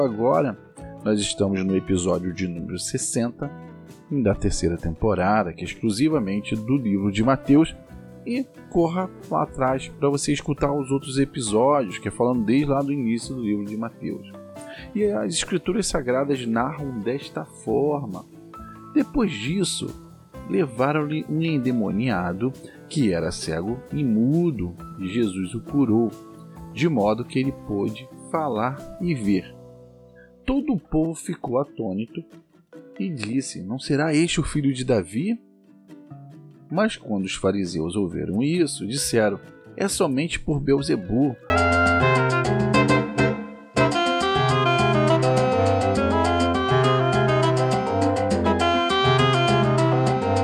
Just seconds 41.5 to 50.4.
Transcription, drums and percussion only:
41.57 high conga, low agogo, maracas
41.71 high conga, maracas
41.86 high conga, low agogo, maracas
42.00 high conga, low conga, low agogo, maracas
42.15 high conga, low agogo, maracas
42.30 high conga, maracas
42.45 high conga, low timbale, low agogo, maracas
42.59 high conga, low agogo, maracas
42.74 high conga, high timbale, maracas
42.88 high conga, high timbale, maracas
43.18 high conga, high timbale, maracas
43.77 high conga, high timbale, maracas
43.91 high conga, low agogo, maracas
44.06 high conga, maracas
44.20 high conga, low agogo, maracas
44.35 high conga, low conga, low agogo, maracas
44.49 high conga, low conga, low agogo, maracas
44.65 high conga
44.78 high conga, low agogo, maracas
44.93 high conga, low agogo, maracas
45.07 high conga, maracas
45.23 high conga, low agogo, maracas
45.37 high conga, low agogo, maracas
45.52 maracas
45.66 high conga, low agogo, maracas
45.81 high conga, low agogo, maracas
45.95 high conga, maracas
46.10 maracas
46.25 low agogo, maracas
46.40 high conga, maracas
46.54 high conga, low agogo, maracas
46.68 high conga, low conga, low agogo, maracas
46.83 high conga, low agogo, maracas
46.99 high conga
47.13 high conga, low agogo, maracas
47.28 high conga, low agogo, maracas
47.43 high conga, maracas
47.57 high conga, low agogo, maracas
47.71 high conga, low agogo, maracas
47.87 maracas
48.02 high conga, high timbale, low agogo, maracas
48.16 high conga, low agogo, maracas
48.31 high conga, low timbale, maracas
48.46 low timbale, maracas
48.60 high conga, low agogo, maracas
48.75 high conga
48.89 high conga, low agogo, maracas
49.04 high conga, low conga, low agogo, maracas
49.18 high conga, low conga, low agogo, maracas
49.33 high conga, maracas
49.48 high conga, low timbale, low agogo, maracas
49.63 high conga, low agogo, maracas
49.78 maracas
49.91 high conga, low agogo
50.07 high conga, low agogo, maracas
50.22 maracas
50.36 high conga, low agogo, maracas

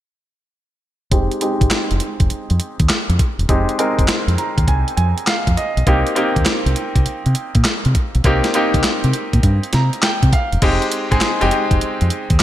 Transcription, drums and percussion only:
1.12 kick, closed hi-hat
1.31 closed hi-hat
1.41 closed hi-hat
1.61 kick, closed hi-hat
1.70 snare, clap, closed hi-hat
1.91 closed hi-hat
2.00 closed hi-hat
2.20 kick, closed hi-hat
2.30 closed hi-hat
2.50 closed hi-hat
2.60 closed hi-hat
2.80 kick, closed hi-hat
2.89 snare, clap, closed hi-hat
3.10 closed hi-hat
3.19 kick, closed hi-hat
3.39 closed hi-hat
3.49 kick, closed hi-hat
3.69 closed hi-hat
3.79 closed hi-hat
3.99 kick, closed hi-hat
4.08 snare, clap, closed hi-hat
4.28 closed hi-hat
4.38 closed hi-hat
4.58 kick, closed hi-hat
4.68 kick, closed hi-hat
4.88 closed hi-hat
4.97 closed hi-hat
5.18 closed hi-hat
5.27 snare, clap, closed hi-hat
5.47 kick, closed hi-hat
5.57 closed hi-hat
5.77 closed hi-hat
5.87 kick, closed hi-hat
6.07 closed hi-hat
6.16 closed hi-hat
6.36 kick, closed hi-hat
6.45 snare, clap, closed hi-hat
6.66 closed hi-hat
6.76 closed hi-hat
6.96 kick, closed hi-hat
7.06 closed hi-hat
7.26 closed hi-hat
7.35 closed hi-hat
7.55 kick, closed hi-hat
7.64 snare, clap, closed hi-hat
7.85 closed hi-hat
7.95 kick, closed hi-hat
8.15 closed hi-hat
8.24 kick, closed hi-hat
8.44 snare, closed hi-hat
8.54 closed hi-hat
8.74 kick, closed hi-hat
8.83 snare, clap, closed hi-hat
9.04 closed hi-hat
9.13 closed hi-hat
9.33 kick, closed hi-hat
9.43 kick, closed hi-hat
9.63 closed hi-hat
9.73 snare, closed hi-hat
9.93 closed hi-hat
10.02 snare, clap, closed hi-hat
10.23 kick, closed hi-hat
10.33 kick, closed hi-hat
10.53 closed hi-hat
10.62 kick, closed hi-hat, crash
10.82 closed hi-hat
10.92 closed hi-hat
11.12 kick, closed hi-hat
11.21 snare, clap, closed hi-hat
11.41 closed hi-hat
11.51 closed hi-hat
11.71 kick, closed hi-hat
11.81 closed hi-hat
12.01 closed hi-hat
12.10 closed hi-hat
12.30 kick, closed hi-hat
12.39 clap

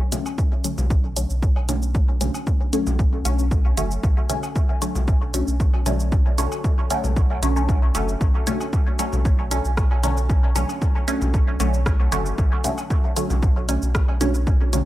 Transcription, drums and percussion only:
0.12 closed hi-hat, low conga, shaker
0.26 low woodblock, shaker
0.38 kick, shaker
0.64 closed hi-hat, shaker
0.78 low conga, shaker
0.90 kick, shaker
1.17 closed hi-hat, shaker
1.30 shaker
1.43 kick, shaker
1.56 low woodblock
1.69 closed hi-hat, low conga, shaker
1.82 shaker
1.95 kick, shaker
2.21 closed hi-hat, low conga, shaker
2.34 low woodblock, shaker
2.47 kick, shaker
2.73 closed hi-hat, shaker
2.87 low conga, shaker
2.99 kick, shaker
3.25 closed hi-hat, shaker
3.39 shaker
3.51 kick, shaker
3.77 closed hi-hat, shaker
3.91 shaker
4.03 kick, shaker
4.30 closed hi-hat, low conga, shaker
4.43 low woodblock, shaker
4.56 kick, shaker
4.82 closed hi-hat, shaker
4.95 low conga, shaker
5.08 kick, shaker
5.34 closed hi-hat, shaker
5.48 shaker
5.60 kick, shaker
5.74 low woodblock
5.86 closed hi-hat, low conga, shaker
6.00 shaker
6.12 kick, shaker
6.38 closed hi-hat, low conga, shaker
6.52 low woodblock, shaker
6.64 kick, shaker
6.90 closed hi-hat, shaker
7.04 low conga, shaker
7.16 kick, shaker
7.43 closed hi-hat, shaker
7.56 shaker
7.69 kick, shaker
7.95 closed hi-hat, shaker
8.08 shaker
8.21 kick, shaker
8.47 closed hi-hat, low conga, shaker
8.61 low woodblock, shaker
8.73 kick, shaker
8.99 closed hi-hat, shaker
9.13 low conga, shaker
9.25 kick, shaker
9.51 closed hi-hat, shaker
9.65 shaker
9.77 kick, cross-stick, shaker
9.91 low woodblock
10.03 closed hi-hat, low conga, shaker
10.17 shaker
10.30 kick, shaker
10.56 closed hi-hat, low conga, shaker
10.69 low woodblock, shaker
10.82 kick, shaker
11.08 closed hi-hat, shaker
11.21 low conga, shaker
11.34 kick, shaker
11.60 closed hi-hat, shaker
11.74 shaker
11.86 kick, cross-stick, shaker
12.12 closed hi-hat, shaker
12.26 shaker
12.38 kick, shaker
12.64 closed hi-hat, low conga, shaker
12.78 low woodblock, shaker
12.90 kick, shaker
13.16 closed hi-hat, shaker
13.30 low conga, shaker
13.43 kick, shaker
13.69 closed hi-hat, shaker
13.82 shaker
13.95 kick, cross-stick, shaker
14.08 low woodblock
14.21 closed hi-hat, low conga, shaker
14.34 shaker
14.47 kick, shaker
14.73 closed hi-hat, low conga, shaker

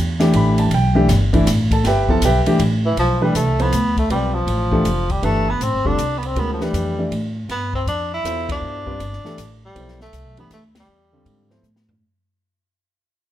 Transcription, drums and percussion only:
0.20 snare, ride
0.33 ride
0.58 ride
0.71 ride
1.09 snare, hi-hat pedal, ride
1.33 kick, ride
1.47 snare, hi-hat pedal, ride
1.71 kick, ride
1.84 snare, ride
2.09 kick
2.22 hi-hat pedal, ride
2.46 ride
2.59 ride
2.97 ride
3.35 hi-hat pedal, ride
3.59 ride
3.72 hi-hat pedal, ride
3.97 kick, ride
4.10 ride
4.48 ride
4.72 kick
4.85 hi-hat pedal, ride
5.09 kick, ride
5.23 ride
5.61 hi-hat pedal, ride
5.85 kick
5.98 hi-hat pedal, ride
6.23 ride
6.36 ride
6.61 snare
6.74 hi-hat pedal, ride
7.12 ride
7.49 snare, ride
7.73 kick
7.87 hi-hat pedal, ride
8.25 hi-hat pedal, ride
8.49 kick, ride
8.87 kick
9.00 hi-hat pedal, ride
9.13 snare
9.25 snare
9.38 hi-hat pedal, ride
9.76 ride
9.88 snare
10.01 snare
10.13 hi-hat pedal, ride
10.37 ride
10.50 snare, hi-hat pedal, ride
10.75 snare, ride
11.26 ride
11.50 snare
11.64 hi-hat pedal
11.76 snare
11.89 floor tom

